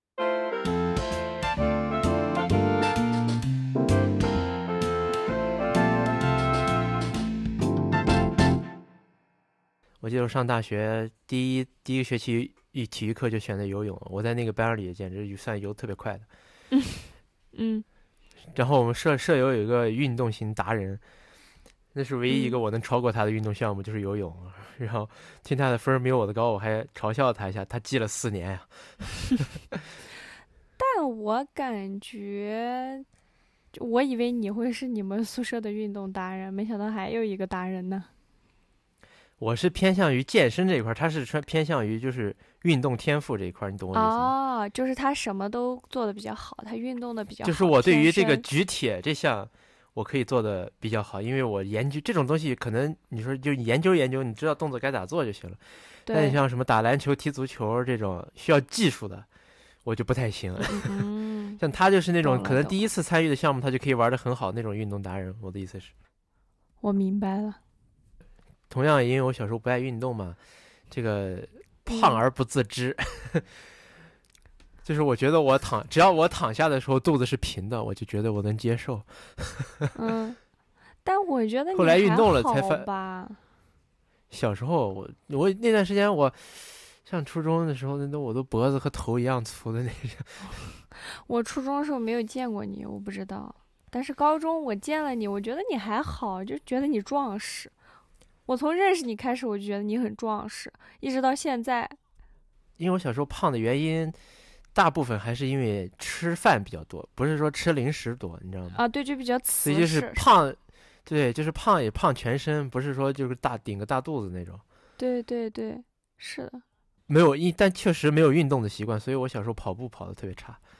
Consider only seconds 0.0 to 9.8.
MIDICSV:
0, 0, Header, 1, 7, 480
1, 0, Start_track
1, 0, Key_signature, -1, "major"
1, 0, Tempo, 463320
1, 668, Time_signature, 4, 2, 24, 8
1, 10181, End_track
2, 0, Start_track
2, 0, Title_t, "Trumpet section"
2, 0, Program_c, 0, 61
2, 1474, Note_on_c, 0, 81, 91
2, 1477, Note_on_c, 0, 74, 79
2, 1477, Note_on_c, 0, 77, 80
2, 1480, Note_on_c, 0, 72, 88
2, 1578, Note_off_c, 0, 81, 0
2, 1579, Note_off_c, 0, 77, 0
2, 1580, Note_off_c, 0, 74, 0
2, 1582, Note_off_c, 0, 72, 0
2, 2916, Note_on_c, 0, 77, 74
2, 2917, Note_on_c, 0, 70, 79
2, 2917, Note_on_c, 0, 79, 69
2, 2917, Note_on_c, 0, 81, 90
2, 3019, Note_off_c, 0, 70, 0
2, 3019, Note_off_c, 0, 77, 0
2, 3019, Note_off_c, 0, 79, 0
2, 3019, Note_off_c, 0, 81, 0
2, 5956, Note_on_c, 0, 72, 77
2, 5957, Note_on_c, 0, 76, 72
2, 5957, Note_on_c, 0, 81, 85
2, 5958, Note_on_c, 0, 65, 80
2, 6426, Note_off_c, 0, 72, 0
2, 6427, Note_off_c, 0, 81, 0
2, 6429, Note_off_c, 0, 76, 0
2, 6438, Note_on_c, 0, 72, 74
2, 6439, Note_on_c, 0, 77, 70
2, 6439, Note_on_c, 0, 81, 79
2, 6441, Note_on_c, 0, 76, 69
2, 6654, Note_off_c, 0, 72, 0
2, 6654, Note_off_c, 0, 77, 0
2, 6655, Note_off_c, 0, 81, 0
2, 6656, Note_off_c, 0, 76, 0
2, 6693, Note_off_c, 0, 65, 0
2, 8209, Note_on_c, 0, 72, 82
2, 8211, Note_on_c, 0, 81, 87
2, 8212, Note_on_c, 0, 76, 77
2, 8212, Note_on_c, 0, 77, 73
2, 8307, Note_off_c, 0, 72, 0
2, 8308, Note_off_c, 0, 81, 0
2, 8309, Note_off_c, 0, 76, 0
2, 8309, Note_off_c, 0, 77, 0
2, 8363, Note_on_c, 0, 76, 74
2, 8365, Note_on_c, 0, 72, 80
2, 8365, Note_on_c, 0, 81, 84
2, 8366, Note_on_c, 0, 77, 74
2, 8504, Note_off_c, 0, 76, 0
2, 8505, Note_off_c, 0, 72, 0
2, 8505, Note_off_c, 0, 81, 0
2, 8506, Note_off_c, 0, 77, 0
2, 8686, Note_on_c, 0, 72, 85
2, 8687, Note_on_c, 0, 77, 72
2, 8688, Note_on_c, 0, 76, 78
2, 8688, Note_on_c, 0, 81, 84
2, 8785, Note_off_c, 0, 72, 0
2, 8786, Note_off_c, 0, 77, 0
2, 8787, Note_off_c, 0, 76, 0
2, 8787, Note_off_c, 0, 81, 0
2, 10181, End_track
3, 0, Start_track
3, 0, Title_t, "Saxophone section"
3, 0, Program_c, 1, 65
3, 193, Note_on_c, 1, 57, 82
3, 193, Note_on_c, 1, 72, 93
3, 195, Note_on_c, 1, 64, 83
3, 200, Note_on_c, 1, 65, 84
3, 495, Note_off_c, 1, 57, 0
3, 495, Note_off_c, 1, 72, 0
3, 496, Note_off_c, 1, 64, 0
3, 499, Note_off_c, 1, 65, 0
3, 528, Note_on_c, 1, 60, 74
3, 529, Note_on_c, 1, 64, 74
3, 533, Note_on_c, 1, 70, 88
3, 535, Note_on_c, 1, 55, 73
3, 671, Note_off_c, 1, 64, 0
3, 675, Note_off_c, 1, 60, 0
3, 677, Note_off_c, 1, 70, 0
3, 678, Note_off_c, 1, 55, 0
3, 684, Note_on_c, 1, 64, 75
3, 684, Note_on_c, 1, 69, 88
3, 686, Note_on_c, 1, 53, 70
3, 691, Note_on_c, 1, 60, 80
3, 1003, Note_off_c, 1, 64, 0
3, 1003, Note_off_c, 1, 69, 0
3, 1004, Note_off_c, 1, 53, 0
3, 1006, Note_off_c, 1, 60, 0
3, 1019, Note_on_c, 1, 64, 74
3, 1020, Note_on_c, 1, 72, 88
3, 1021, Note_on_c, 1, 65, 70
3, 1024, Note_on_c, 1, 57, 74
3, 1487, Note_off_c, 1, 64, 0
3, 1487, Note_off_c, 1, 72, 0
3, 1488, Note_off_c, 1, 65, 0
3, 1489, Note_off_c, 1, 57, 0
3, 1642, Note_on_c, 1, 74, 80
3, 1646, Note_on_c, 1, 65, 69
3, 1649, Note_on_c, 1, 60, 66
3, 1650, Note_on_c, 1, 69, 72
3, 1939, Note_off_c, 1, 74, 0
3, 1942, Note_off_c, 1, 65, 0
3, 1943, Note_off_c, 1, 60, 0
3, 1944, Note_off_c, 1, 69, 0
3, 1971, Note_on_c, 1, 65, 74
3, 1973, Note_on_c, 1, 69, 72
3, 1979, Note_on_c, 1, 60, 72
3, 1981, Note_on_c, 1, 76, 82
3, 2106, Note_off_c, 1, 65, 0
3, 2107, Note_off_c, 1, 69, 0
3, 2110, Note_off_c, 1, 60, 0
3, 2112, Note_off_c, 1, 76, 0
3, 2126, Note_on_c, 1, 65, 73
3, 2129, Note_on_c, 1, 60, 75
3, 2130, Note_on_c, 1, 69, 75
3, 2132, Note_on_c, 1, 74, 89
3, 2441, Note_off_c, 1, 69, 0
3, 2443, Note_off_c, 1, 65, 0
3, 2445, Note_off_c, 1, 60, 0
3, 2447, Note_off_c, 1, 74, 0
3, 2450, Note_on_c, 1, 72, 81
3, 2454, Note_on_c, 1, 69, 75
3, 2459, Note_on_c, 1, 62, 80
3, 2459, Note_on_c, 1, 77, 88
3, 2515, Note_off_c, 1, 72, 0
3, 2518, Note_off_c, 1, 69, 0
3, 2522, Note_off_c, 1, 62, 0
3, 2522, Note_off_c, 1, 77, 0
3, 2614, Note_on_c, 1, 62, 90
3, 2614, Note_on_c, 1, 77, 97
3, 2617, Note_on_c, 1, 69, 81
3, 2617, Note_on_c, 1, 70, 81
3, 3519, Note_off_c, 1, 62, 0
3, 3519, Note_off_c, 1, 77, 0
3, 3521, Note_off_c, 1, 69, 0
3, 3521, Note_off_c, 1, 70, 0
3, 4042, Note_on_c, 1, 72, 77
3, 4044, Note_on_c, 1, 58, 68
3, 4046, Note_on_c, 1, 67, 65
3, 4047, Note_on_c, 1, 64, 68
3, 4185, Note_off_c, 1, 72, 0
3, 4187, Note_off_c, 1, 58, 0
3, 4188, Note_off_c, 1, 67, 0
3, 4189, Note_off_c, 1, 64, 0
3, 4372, Note_on_c, 1, 53, 72
3, 4372, Note_on_c, 1, 60, 73
3, 4372, Note_on_c, 1, 64, 72
3, 4372, Note_on_c, 1, 70, 81
3, 4809, Note_off_c, 1, 53, 0
3, 4809, Note_off_c, 1, 70, 0
3, 4810, Note_off_c, 1, 60, 0
3, 4810, Note_off_c, 1, 64, 0
3, 4845, Note_on_c, 1, 53, 75
3, 4848, Note_on_c, 1, 60, 74
3, 4848, Note_on_c, 1, 64, 74
3, 4848, Note_on_c, 1, 69, 92
3, 5458, Note_off_c, 1, 64, 0
3, 5468, Note_on_c, 1, 57, 81
3, 5471, Note_on_c, 1, 64, 79
3, 5472, Note_off_c, 1, 53, 0
3, 5473, Note_on_c, 1, 65, 80
3, 5474, Note_off_c, 1, 60, 0
3, 5474, Note_off_c, 1, 69, 0
3, 5474, Note_on_c, 1, 72, 88
3, 5787, Note_off_c, 1, 65, 0
3, 5793, Note_off_c, 1, 57, 0
3, 5795, Note_off_c, 1, 64, 0
3, 5795, Note_on_c, 1, 74, 91
3, 5797, Note_off_c, 1, 72, 0
3, 5797, Note_on_c, 1, 60, 81
3, 5799, Note_on_c, 1, 65, 82
3, 5800, Note_on_c, 1, 69, 79
3, 6240, Note_off_c, 1, 74, 0
3, 6242, Note_off_c, 1, 60, 0
3, 6242, Note_off_c, 1, 65, 0
3, 6243, Note_off_c, 1, 69, 0
3, 6268, Note_on_c, 1, 65, 87
3, 6270, Note_on_c, 1, 69, 94
3, 6274, Note_on_c, 1, 60, 92
3, 6278, Note_on_c, 1, 76, 102
3, 7711, Note_off_c, 1, 65, 0
3, 7712, Note_off_c, 1, 69, 0
3, 7714, Note_off_c, 1, 60, 0
3, 7716, Note_off_c, 1, 76, 0
3, 8353, Note_on_c, 1, 64, 72
3, 8357, Note_on_c, 1, 60, 71
3, 8357, Note_on_c, 1, 69, 72
3, 8361, Note_on_c, 1, 77, 77
3, 8533, Note_off_c, 1, 64, 0
3, 8535, Note_off_c, 1, 60, 0
3, 8535, Note_off_c, 1, 69, 0
3, 8537, Note_off_c, 1, 77, 0
3, 8679, Note_on_c, 1, 64, 71
3, 8681, Note_on_c, 1, 60, 71
3, 8682, Note_on_c, 1, 77, 77
3, 8683, Note_on_c, 1, 69, 71
3, 8820, Note_off_c, 1, 64, 0
3, 8821, Note_off_c, 1, 60, 0
3, 8821, Note_off_c, 1, 77, 0
3, 8822, Note_off_c, 1, 69, 0
3, 10181, End_track
4, 0, Start_track
4, 0, Title_t, "Upright piano"
4, 0, Program_c, 2, 0
4, 2112, Note_on_c, 2, 53, 53
4, 2113, Note_on_c, 2, 50, 56
4, 2116, Note_on_c, 2, 60, 50
4, 2120, Note_on_c, 2, 57, 50
4, 2121, Note_on_c, 2, 64, 60
4, 2404, Note_off_c, 2, 53, 0
4, 2405, Note_off_c, 2, 50, 0
4, 2406, Note_off_c, 2, 60, 0
4, 2408, Note_off_c, 2, 57, 0
4, 2409, Note_off_c, 2, 64, 0
4, 2591, Note_on_c, 2, 50, 50
4, 2593, Note_on_c, 2, 55, 51
4, 2593, Note_on_c, 2, 57, 49
4, 2594, Note_on_c, 2, 58, 49
4, 2597, Note_on_c, 2, 65, 60
4, 2883, Note_off_c, 2, 50, 0
4, 2884, Note_off_c, 2, 55, 0
4, 2885, Note_off_c, 2, 57, 0
4, 2885, Note_off_c, 2, 58, 0
4, 2886, Note_off_c, 2, 65, 0
4, 3884, Note_on_c, 2, 50, 57
4, 3887, Note_on_c, 2, 64, 61
4, 3889, Note_on_c, 2, 55, 54
4, 3889, Note_on_c, 2, 58, 50
4, 3897, Note_on_c, 2, 60, 53
4, 4481, Note_off_c, 2, 50, 0
4, 4482, Note_off_c, 2, 64, 0
4, 4484, Note_off_c, 2, 55, 0
4, 4484, Note_off_c, 2, 58, 0
4, 4488, Note_off_c, 2, 60, 0
4, 5959, Note_on_c, 2, 53, 55
4, 5959, Note_on_c, 2, 60, 51
4, 5961, Note_on_c, 2, 55, 46
4, 5961, Note_on_c, 2, 57, 49
4, 5961, Note_on_c, 2, 76, 61
4, 6694, Note_off_c, 2, 53, 0
4, 6694, Note_off_c, 2, 60, 0
4, 6695, Note_off_c, 2, 55, 0
4, 6695, Note_off_c, 2, 57, 0
4, 6695, Note_off_c, 2, 76, 0
4, 7881, Note_on_c, 2, 55, 47
4, 7884, Note_on_c, 2, 57, 48
4, 7885, Note_on_c, 2, 64, 56
4, 7886, Note_on_c, 2, 53, 52
4, 7889, Note_on_c, 2, 60, 50
4, 8355, Note_off_c, 2, 55, 0
4, 8356, Note_off_c, 2, 57, 0
4, 8356, Note_off_c, 2, 64, 0
4, 8357, Note_off_c, 2, 53, 0
4, 8358, Note_off_c, 2, 60, 0
4, 8373, Note_on_c, 2, 53, 60
4, 8374, Note_on_c, 2, 55, 53
4, 8374, Note_on_c, 2, 57, 57
4, 8379, Note_on_c, 2, 60, 56
4, 8381, Note_on_c, 2, 64, 67
4, 8556, Note_off_c, 2, 53, 0
4, 8557, Note_off_c, 2, 55, 0
4, 8557, Note_off_c, 2, 57, 0
4, 8559, Note_off_c, 2, 60, 0
4, 8560, Note_off_c, 2, 64, 0
4, 8692, Note_on_c, 2, 53, 59
4, 8692, Note_on_c, 2, 55, 54
4, 8693, Note_on_c, 2, 57, 56
4, 8695, Note_on_c, 2, 60, 54
4, 8695, Note_on_c, 2, 64, 68
4, 8821, Note_off_c, 2, 53, 0
4, 8821, Note_off_c, 2, 55, 0
4, 8822, Note_off_c, 2, 57, 0
4, 8823, Note_off_c, 2, 60, 0
4, 8823, Note_off_c, 2, 64, 0
4, 10181, End_track
5, 0, Start_track
5, 0, Title_t, "Upright bass"
5, 0, Program_c, 3, 32
5, 670, Note_on_c, 3, 41, 79
5, 973, Note_off_c, 3, 41, 0
5, 1147, Note_on_c, 3, 40, 81
5, 1613, Note_off_c, 3, 40, 0
5, 1625, Note_on_c, 3, 38, 79
5, 2092, Note_off_c, 3, 38, 0
5, 2103, Note_on_c, 3, 41, 85
5, 2571, Note_off_c, 3, 41, 0
5, 2584, Note_on_c, 3, 43, 79
5, 3051, Note_off_c, 3, 43, 0
5, 3064, Note_on_c, 3, 46, 83
5, 3531, Note_off_c, 3, 46, 0
5, 3546, Note_on_c, 3, 48, 76
5, 4012, Note_off_c, 3, 48, 0
5, 4026, Note_on_c, 3, 43, 88
5, 4492, Note_off_c, 3, 43, 0
5, 4503, Note_on_c, 3, 41, 78
5, 4970, Note_off_c, 3, 41, 0
5, 4984, Note_on_c, 3, 40, 84
5, 5289, Note_off_c, 3, 40, 0
5, 5469, Note_on_c, 3, 33, 83
5, 5933, Note_off_c, 3, 33, 0
5, 5954, Note_on_c, 3, 34, 85
5, 6416, Note_off_c, 3, 34, 0
5, 6429, Note_on_c, 3, 36, 77
5, 6893, Note_off_c, 3, 36, 0
5, 6912, Note_on_c, 3, 34, 82
5, 7375, Note_off_c, 3, 34, 0
5, 7393, Note_on_c, 3, 33, 82
5, 7856, Note_off_c, 3, 33, 0
5, 7863, Note_on_c, 3, 31, 87
5, 8331, Note_off_c, 3, 31, 0
5, 8358, Note_on_c, 3, 29, 87
5, 8535, Note_off_c, 3, 29, 0
5, 8687, Note_on_c, 3, 29, 92
5, 8824, Note_off_c, 3, 29, 0
5, 10181, End_track
6, 0, Start_track
6, 0, Title_t, "Muted upright bass strokes"
6, 5312, Note_on_c, 9, 29, 36
6, 5416, Note_off_c, 9, 29, 0
6, 10181, End_track
7, 0, Start_track
7, 0, Title_t, "Drums"
7, 674, Note_on_c, 9, 36, 20
7, 674, Note_on_c, 9, 51, 60
7, 778, Note_off_c, 9, 36, 0
7, 778, Note_off_c, 9, 51, 0
7, 1000, Note_on_c, 9, 36, 81
7, 1000, Note_on_c, 9, 49, 72
7, 1103, Note_off_c, 9, 49, 0
7, 1104, Note_off_c, 9, 36, 0
7, 1153, Note_on_c, 9, 44, 59
7, 1256, Note_off_c, 9, 44, 0
7, 1475, Note_on_c, 9, 51, 64
7, 1478, Note_on_c, 9, 36, 52
7, 1578, Note_off_c, 9, 51, 0
7, 1582, Note_off_c, 9, 36, 0
7, 1630, Note_on_c, 9, 36, 26
7, 1734, Note_off_c, 9, 36, 0
7, 2105, Note_on_c, 9, 44, 53
7, 2105, Note_on_c, 9, 51, 66
7, 2109, Note_on_c, 9, 36, 23
7, 2209, Note_off_c, 9, 44, 0
7, 2209, Note_off_c, 9, 51, 0
7, 2212, Note_off_c, 9, 36, 0
7, 2434, Note_on_c, 9, 51, 40
7, 2538, Note_off_c, 9, 51, 0
7, 2583, Note_on_c, 9, 51, 58
7, 2588, Note_on_c, 9, 36, 23
7, 2687, Note_off_c, 9, 51, 0
7, 2692, Note_off_c, 9, 36, 0
7, 2911, Note_on_c, 9, 38, 57
7, 3014, Note_off_c, 9, 38, 0
7, 3063, Note_on_c, 9, 44, 57
7, 3063, Note_on_c, 9, 51, 67
7, 3066, Note_on_c, 9, 36, 18
7, 3167, Note_off_c, 9, 44, 0
7, 3167, Note_off_c, 9, 51, 0
7, 3169, Note_off_c, 9, 36, 0
7, 3225, Note_on_c, 9, 38, 27
7, 3328, Note_off_c, 9, 38, 0
7, 3386, Note_on_c, 9, 38, 43
7, 3490, Note_off_c, 9, 38, 0
7, 3545, Note_on_c, 9, 51, 56
7, 3547, Note_on_c, 9, 36, 17
7, 3648, Note_off_c, 9, 51, 0
7, 3651, Note_off_c, 9, 36, 0
7, 4024, Note_on_c, 9, 44, 59
7, 4024, Note_on_c, 9, 51, 66
7, 4027, Note_on_c, 9, 36, 23
7, 4127, Note_off_c, 9, 44, 0
7, 4127, Note_off_c, 9, 51, 0
7, 4131, Note_off_c, 9, 36, 0
7, 4355, Note_on_c, 9, 36, 78
7, 4359, Note_on_c, 9, 49, 72
7, 4459, Note_off_c, 9, 36, 0
7, 4462, Note_off_c, 9, 49, 0
7, 4988, Note_on_c, 9, 44, 59
7, 4988, Note_on_c, 9, 51, 67
7, 4990, Note_on_c, 9, 36, 18
7, 5092, Note_off_c, 9, 44, 0
7, 5092, Note_off_c, 9, 51, 0
7, 5093, Note_off_c, 9, 36, 0
7, 5317, Note_on_c, 9, 51, 67
7, 5421, Note_off_c, 9, 51, 0
7, 5471, Note_on_c, 9, 36, 21
7, 5575, Note_off_c, 9, 36, 0
7, 5951, Note_on_c, 9, 36, 19
7, 5951, Note_on_c, 9, 44, 49
7, 5951, Note_on_c, 9, 51, 70
7, 6055, Note_off_c, 9, 36, 0
7, 6055, Note_off_c, 9, 44, 0
7, 6055, Note_off_c, 9, 51, 0
7, 6275, Note_on_c, 9, 51, 43
7, 6379, Note_off_c, 9, 51, 0
7, 6432, Note_on_c, 9, 36, 23
7, 6432, Note_on_c, 9, 51, 55
7, 6535, Note_off_c, 9, 51, 0
7, 6536, Note_off_c, 9, 36, 0
7, 6596, Note_on_c, 9, 38, 28
7, 6700, Note_off_c, 9, 38, 0
7, 6757, Note_on_c, 9, 38, 43
7, 6860, Note_off_c, 9, 38, 0
7, 6913, Note_on_c, 9, 44, 59
7, 6913, Note_on_c, 9, 51, 62
7, 6914, Note_on_c, 9, 36, 24
7, 7017, Note_off_c, 9, 36, 0
7, 7017, Note_off_c, 9, 44, 0
7, 7017, Note_off_c, 9, 51, 0
7, 7250, Note_on_c, 9, 38, 42
7, 7354, Note_off_c, 9, 38, 0
7, 7395, Note_on_c, 9, 36, 17
7, 7398, Note_on_c, 9, 51, 61
7, 7400, Note_on_c, 9, 38, 37
7, 7499, Note_off_c, 9, 36, 0
7, 7501, Note_off_c, 9, 51, 0
7, 7504, Note_off_c, 9, 38, 0
7, 7723, Note_on_c, 9, 36, 56
7, 7827, Note_off_c, 9, 36, 0
7, 7883, Note_on_c, 9, 44, 53
7, 7885, Note_on_c, 9, 47, 45
7, 7986, Note_off_c, 9, 44, 0
7, 7988, Note_off_c, 9, 47, 0
7, 8047, Note_on_c, 9, 47, 57
7, 8150, Note_off_c, 9, 47, 0
7, 8207, Note_on_c, 9, 47, 77
7, 8311, Note_off_c, 9, 47, 0
7, 8361, Note_on_c, 9, 36, 88
7, 8368, Note_on_c, 9, 38, 78
7, 8465, Note_off_c, 9, 36, 0
7, 8472, Note_off_c, 9, 38, 0
7, 8686, Note_on_c, 9, 36, 90
7, 8688, Note_on_c, 9, 38, 82
7, 8688, Note_on_c, 9, 49, 77
7, 8790, Note_off_c, 9, 36, 0
7, 8792, Note_off_c, 9, 38, 0
7, 8792, Note_off_c, 9, 49, 0
7, 10181, End_track
0, 0, End_of_file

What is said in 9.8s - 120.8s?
我记得我上大学第一第一个学期一体育课就选择游泳，我在那个班里简直算游特别快的。嗯嗯然后我们舍舍友有一个运动型达人，那是唯一一个我能超过他的运动项目，就是游泳。然后听他的分儿没有我的高，我还嘲笑他一下，他记了四年呀。但我感觉，我以为你会是你们宿舍的运动达人，没想到还有一个达人呢。我是偏向于健身这一块儿，他是偏偏向于就是运动天赋这一块儿，你懂我意思吗？哦，就是他什么都做的比较好，他运动的比较好。就是我对于这个举铁这项，我可以做的比较好，因为我研究这种东西，可能你说就研究研究，你知道动作该咋做就行了。但你，像什么打篮球、踢足球这种需要技术的，我就不太行。嗯， 像他就是那种可能第一次参与的项目，他就可以玩的很好那种运动达人。我的意思是，我明白了。同样因为我小时候不爱运动嘛，这个嗯胖而不自知，就是我觉得我躺只要我躺下的时候肚子是平的，我就觉得我能接受。嗯，但我觉得你后来运动了才吧。小时候我我那段时间我上初中的时候，那都我都脖子和头一样粗的那种。我初中的时候没有见过你，我不知道。但是高中我见了你，我觉得你还好，就觉得你壮实。我从认识你开始，我就觉得你很壮实，一直到现在。因为我小时候胖的原因，大部分还是因为吃饭比较多，不是说吃零食多，你知道吗？啊，对，就比较所以瓷实。就是胖，对，就是胖也胖全身，不是说就是大顶个大肚子那种。对对对，是的。没有一，但确实没有运动的习惯，所以我小时候跑步跑得特别差。